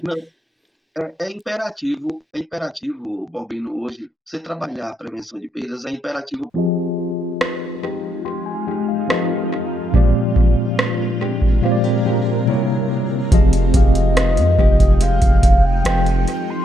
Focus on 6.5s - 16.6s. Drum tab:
HH |----------------|----------------|xxxxxx-xxxx-xxx-|
SD |----r-------r---|----r-----------|----r-------r---|
BD |----------------|o-o----o--------|o-o---oo-oo-----|